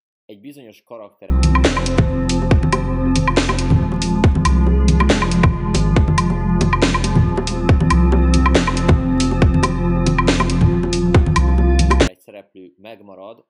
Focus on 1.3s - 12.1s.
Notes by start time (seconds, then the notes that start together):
Already playing: C2 F3 C4
1.43 closed hi-hat, high conga
1.55 low woodblock
1.64 F1, snare, high bongo
1.77 low woodblock
1.86 closed hi-hat
1.98 kick, high bongo, high conga, low conga
2.29 open hi-hat
2.42 high bongo
2.51 F1 G#3, kick
2.63 high conga
2.72 closed hi-hat, high bongo, low woodblock
3.16 closed hi-hat, high bongo, high conga
3.27 low woodblock
3.37 snare
3.49 high bongo, low woodblock
3.59 closed hi-hat
3.70 high conga, low conga
3.80 D#1
3.92 high bongo
4.02 open hi-hat
4.24 kick, high bongo
4.35 high conga
4.45 C2, closed hi-hat, low woodblock
4.66 high bongo
4.88 closed hi-hat, high conga
5.00 high bongo, low woodblock
5.10 F1, snare
5.22 low woodblock
5.31 closed hi-hat
5.43 kick, high bongo, high conga, low conga, low woodblock
5.74 G#1, open hi-hat, high bongo
5.96 F1 C4, kick
6.08 high conga
6.18 closed hi-hat, low woodblock
6.30 high bongo
6.61 closed hi-hat, high bongo, high conga
6.73 low woodblock
6.82 snare
6.94 low woodblock
7.04 closed hi-hat, high bongo
7.16 high conga, low conga
7.26 D#1
7.37 high bongo
7.47 open hi-hat
7.69 kick
7.80 high bongo, high conga
7.90 C2, closed hi-hat, low woodblock
8.12 high bongo
8.34 closed hi-hat, high conga
8.46 low woodblock
8.55 F1, snare, high bongo
8.67 low woodblock
8.77 closed hi-hat
8.88 kick, high bongo, high conga, low conga
9.20 open hi-hat
9.31 high bongo
9.42 F1 F4, kick
9.54 high conga
9.63 closed hi-hat, high bongo, low woodblock
10.06 closed hi-hat, high bongo, high conga
10.18 low woodblock
10.28 snare
10.40 high bongo, low woodblock
10.50 closed hi-hat
10.61 high conga, low conga
10.71 D#1
10.83 high bongo
10.93 open hi-hat
11.14 kick, high bongo
11.26 high conga
11.36 C2, closed hi-hat, low woodblock
11.58 high bongo
11.79 closed hi-hat, high conga
11.90 closed hi-hat, high bongo, low woodblock
12.00 G#1, snare